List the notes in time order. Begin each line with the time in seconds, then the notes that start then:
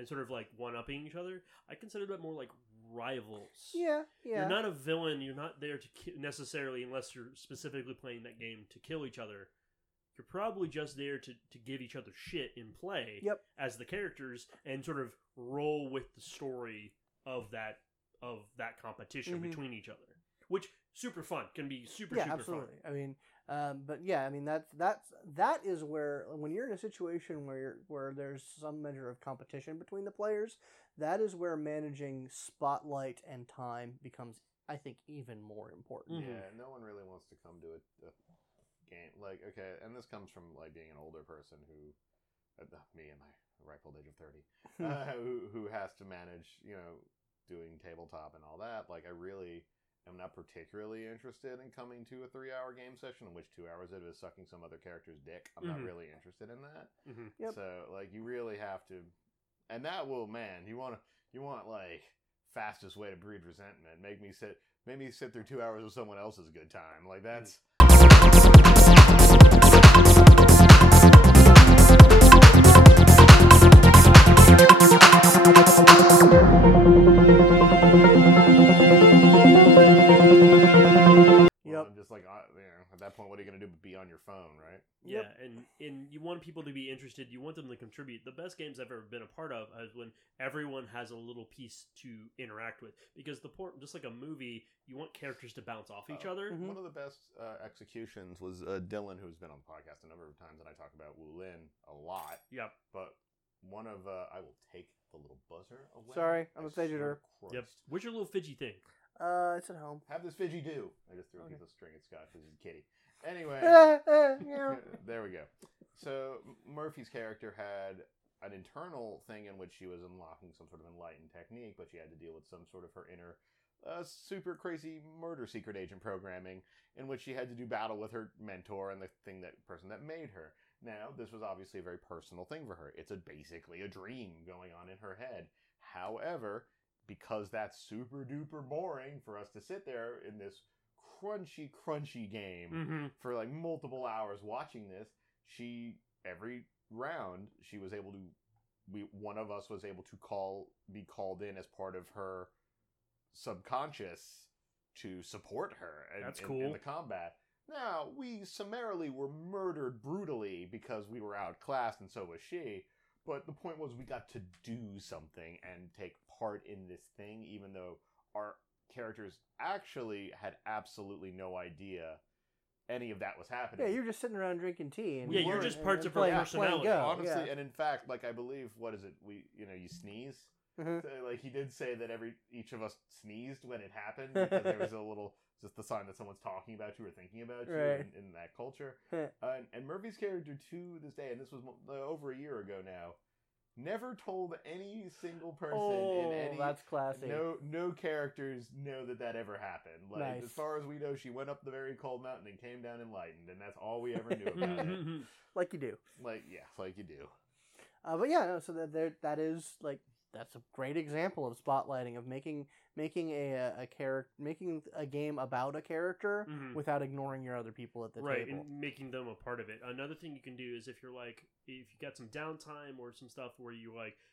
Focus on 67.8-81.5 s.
Already playing: F3 A#4
67.89 C2 F3, open hi-hat
68.00 C2 F3, closed hi-hat
68.11 F#3, kick, clap, closed hi-hat
68.22 F1 F3, closed hi-hat, high woodblock
68.33 F1 F3, open hi-hat
68.43 F1 F#3, closed hi-hat
68.54 F3, kick, closed hi-hat
68.65 F1 F3, clap, closed hi-hat, high woodblock
68.76 F1 A3, open hi-hat
68.87 F1 F3, closed hi-hat
68.97 F4, kick, clap, closed hi-hat, high woodblock
69.08 F1 F#3, closed hi-hat
69.19 F1 F3, open hi-hat
69.30 F1 F3, closed hi-hat
69.41 F3 F4 C5, kick, closed hi-hat
69.51 F1 F#3 F4, closed hi-hat
69.62 F1 F3 F4, open hi-hat, high woodblock
69.73 F1 F3 A#4, clap, closed hi-hat
69.84 F#3 F4, kick, clap, closed hi-hat
69.94 F1 F3 F4, closed hi-hat, high woodblock
70.05 F1 F3, open hi-hat
70.16 F1 F#3 F4, closed hi-hat
70.27 F3 F4, kick, closed hi-hat
70.38 F1 F3 A#4, closed hi-hat, high woodblock
70.48 F1 F#3 F4, open hi-hat
70.59 F1 F3 F4, closed hi-hat
70.70 F3 C5, kick, clap, closed hi-hat
70.81 F1 F#3 F4, closed hi-hat, high woodblock
70.92 F1 F3 A4, open hi-hat
71.02 F2 F3 F4, closed hi-hat
71.13 F#3 A#4, kick, closed hi-hat, high woodblock
71.24 C2 F3 C4, closed hi-hat
71.35 C2 F3 C4, open hi-hat
71.46 C2 F#3 A4, closed hi-hat
71.56 F3 C4, kick, clap, closed hi-hat, high woodblock
71.67 F1 F3 C4, closed hi-hat
71.78 F1 F#3, open hi-hat
71.89 F1 F3 C4, closed hi-hat
72.00 F3 C4, kick, closed hi-hat, high woodblock
72.10 F1 F#3 A4, clap, closed hi-hat
72.21 F1 F3 C4, open hi-hat
72.32 F1 F3 C4, closed hi-hat, high woodblock
72.43 F#3 A#4, kick, clap, closed hi-hat
72.53 F1 F3 C4, closed hi-hat
72.64 F1 F3 F#4, open hi-hat
72.75 F1 F#3 C4, closed hi-hat, high woodblock
72.86 F3 C4 C5, kick, closed hi-hat
72.97 F1 F3 F4, closed hi-hat
73.07 F1 F#3 F4, open hi-hat
73.18 F1 F3 A#4, clap, closed hi-hat, high woodblock
73.29 F3 F4, kick, clap, closed hi-hat
73.40 F1 F#3 F4, closed hi-hat
73.51 F1 F3, open hi-hat, high woodblock
73.61 F1 F3 F4, closed hi-hat
73.72 F#3 F4, kick, closed hi-hat
73.83 F1 F3 A#4, closed hi-hat
73.94 F1 F3 F4, open hi-hat, high woodblock
74.05 F1 F#3 F4, closed hi-hat
74.15 F3 C5, kick, clap, closed hi-hat
74.26 F1 F3 F4, closed hi-hat
74.37 F1 F#3 A4, open hi-hat, high woodblock
74.48 F2 F3 F4, closed hi-hat
74.59 F3 C5, closed hi-hat
74.69 F#3 F4, closed hi-hat, high woodblock
74.80 F3 F4, open hi-hat
74.91 F3 A#4, closed hi-hat
75.02 F#3 F4, clap, closed hi-hat
75.12 F3 F4, closed hi-hat, high woodblock
75.23 F3, open hi-hat
75.34 F#3 F4, closed hi-hat
75.45 F3 F4, closed hi-hat
75.56 F3 F4, clap, closed hi-hat, high woodblock
75.66 F#3 F4, open hi-hat
75.77 F3 F4, closed hi-hat
75.88 F3 F4, clap, closed hi-hat, high woodblock
75.99 F#3 F4, closed hi-hat
76.10 F3 F4, open hi-hat
76.20 F3 F4, closed hi-hat, zap
76.31 F3 C4 F4 C5, impact
76.39 F#3 F4
76.53 F3 F4
76.64 F3 A#4
76.74 F#3 F4
76.85 F3 F4
76.96 F3
77.07 F#3 F4 C5
77.18 F3 F4
77.28 F3 A#4
77.39 F#3 F4
77.49 F3 F4 F5
77.61 F3 C5
77.71 F#3 F4
77.82 F3 A4
77.93 F3 F4
78.04 F#3 A#4
78.15 F3 C4
78.25 F3 C4
78.36 F#3 A4
78.47 F3 C4
78.58 F3 C4
78.69 F#3
78.79 F3 C4
78.90 F3 C4
79.01 F#3 A4
79.12 F3 C4
79.23 F3 C4
79.33 F#3 A#4
79.44 F3 C4
79.55 F3 F#4
79.66 F#3 C4
79.76 F3 C5
79.87 F3 F4
79.98 F#3 F4
80.09 F3 A#4
80.20 F3 F4
80.30 F#3 F4
80.41 F3
80.52 F3 F4
80.63 F#3 F4
80.74 F3 A#4
80.84 F3 F4
80.95 F#3 F4
81.06 F3 C5
81.17 F3 F4
81.28 F#3 A4
81.38 F3 F4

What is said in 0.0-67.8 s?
and sort of like one upping each other. I consider that more like rivals. Yeah, yeah. You're not a villain. You're not there to ki- necessarily, unless you're specifically playing that game to kill each other. You're probably just there to, to give each other shit in play Yep. as the characters and sort of roll with the story of that of that competition Mhm. between each other, which super fun can be super yeah, super absolutely. fun. I mean, um, but yeah, I mean that's that's that is where when you're in a situation where you're, where there's some measure of competition between the players, that is where managing spotlight and time becomes, I think, even more important. Mhm. Yeah, no one really wants to come to a, a game like okay, and this comes from like being an older person who, uh, me and my ripe old age of thirty, uh, who who has to manage you know doing tabletop and all that. Like I really am not particularly interested in coming to a three-hour game session in which two hours of it is sucking some other character's dick. I'm Mhm. not really interested in that. Mhm. Yep. So like you really have to, and that will man. You want to you want like fastest way to breed resentment. Make me sit make me sit through two hours of someone else's good time. Like that's.